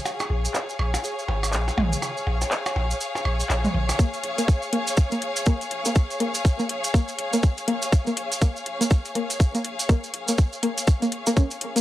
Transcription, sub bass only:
X:1
M:4/4
L:1/8
Q:"Swing 16ths" 1/4=122
K:Bbm
V:1 name="Sub bass" clef=bass
z B,,, z B,,, z A,,, B,,, B,,, | z B,,, z B,,, z B,,, B,,, B,,, | z B,,, z B,,, z A,,, B,,, B,,, | z B,,, z B,,, z A,,, B,,, B,,, |
z B,,, z B,,, z A,,, B,,, B,,, | z B,,, z B,,, z A,,, z B,,, |]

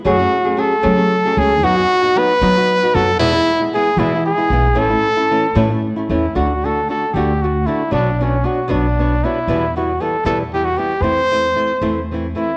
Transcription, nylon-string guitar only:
X:1
M:6/8
L:1/16
Q:3/8=77
K:A
V:1 name="Nylon-string guitar"
[F,,C,F,A,CG] [F,A,CG] z [F,A,CG] [F,A,CG] z [F,,C,F,A,CG] [F,A,CG] z [F,A,CG] [F,A,CG] z | [F,B,^DF] [B,F] z [B,DF] [F,B,DF] z [F,B,DF] [B,DF] z [B,DF] [F,B,DF] z | [E,,B,,E,G,B,E] [E,G,B,E] z [E,G,B,E] [E,G,B,E] z [E,,B,,E,G,B,E] [E,G,B,E] z [E,G,B,E] [E,G,B,E] z | [A,,E,A,CE] [A,CE] z [A,CE] [E,A,CE] z [A,,E,A,CE] [A,CE] z [A,CE] [E,A,CE] z |
[K:D] [D,A,DF] z [D,A,DF] z [D,A,DF] z [D,A,DF] z [D,A,DF] z [D,A,DF] z | [B,,F,B,DFc] z [B,DFc] z [B,DFc] z [B,,F,B,DFc] z [B,DFc] z [B,DFc] z | [E,,B,,E,G,B,E] z [E,G,B,E] z [E,G,B,E] z [E,,B,,E,G,B,E] z [E,G,B,E] z [E,G,B,E] z | [E,A,=CE] z [E,A,CE] z [E,A,CE] z [E,A,CE] z [E,A,CE] z [E,A,CE] z |]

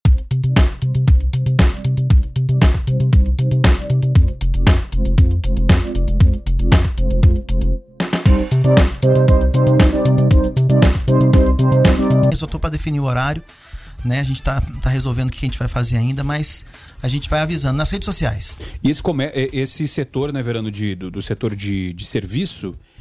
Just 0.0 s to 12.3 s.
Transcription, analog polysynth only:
X:1
M:4/4
L:1/16
Q:1/4=117
K:Cm
V:1 name="Analog polysynth"
[G,CEc] z2 [G,CEd] z2 [G,CEc]2 [G,CEc] z [G,CEc]3 [G,CEd]3 | [G,CEc] z2 [G,CEd] z2 [G,CEc]2 [G,CEc] z [G,CEc]3 [G,CEd]3 | [A,CFc] z2 [A,CFd] z2 [A,CFc]2 [A,CFc] z [A,CFc]3 [A,CFd]3 | [A,CFc] z2 [A,CFd] z2 [A,CFc]2 [A,CFc] z [A,CFc]2 z4 |
[G,CEc] z2 [G,CEd] z2 [G,CEc]2 [G,CEc] z [G,CEc]3 [G,CEd]3 | [G,CEc] z2 [G,CEd] z2 [G,CEc]2 [G,CEc] z [G,CEc]3 [G,CEd]3 |]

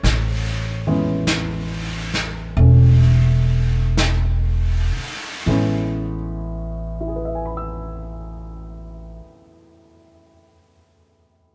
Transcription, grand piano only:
X:1
M:4/4
L:1/8
Q:"Swing" 1/4=40
K:A
V:1 name="Grand piano"
c z6 z | z2 [EGBegbe']6 |]
V:2 name="Grand piano"
z [E,G,B,C]3 [A,C]4 | [A,,E,G,B,C]8 |]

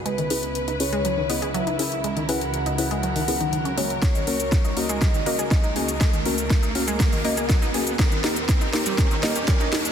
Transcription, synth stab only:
X:1
M:4/4
L:1/8
Q:1/4=121
K:C#dor
V:1 name="Synth stab"
z [CEGB] z [CEGB] z [CEGd] z [CEGA] | z [CEGB] z [CEGB] z [CEGA] z [A,CFc]- | [A,CFc] [A,CFA] z [A,CFA] z [A,CFd] z [A,CFG] | z [A,CFA] z [A,CFA] z [A,CFd] z [A,CFG] |
z [A,D=GA] z [A,DGA] z [A,DGd] z [A,DGA] |]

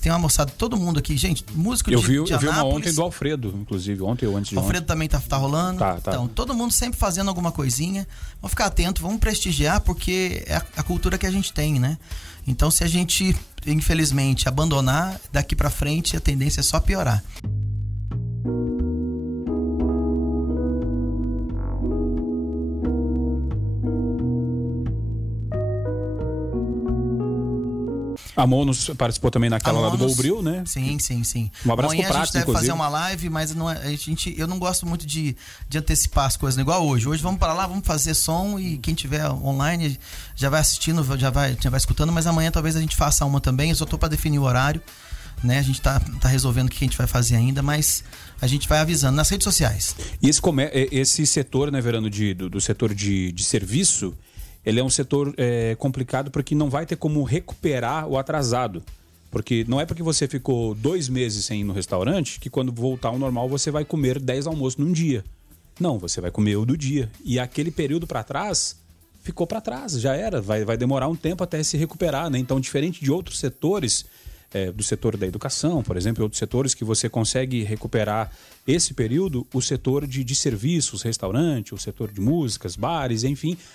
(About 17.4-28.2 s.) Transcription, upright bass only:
X:1
M:4/4
L:1/16
Q:"Swing 16ths" 1/4=89
K:G#m
V:1 name="Upright bass" clef=bass
G,,,4 A,,,3 z D,,4 =D,,2 C,,2- | C,,4 G,,,4 F,,,4 =D,,4 | C,,4 G,,,4 E,,,4 =A,,,4 | G,,,4 A,,,3 z B,,,4 =A,,,4 |]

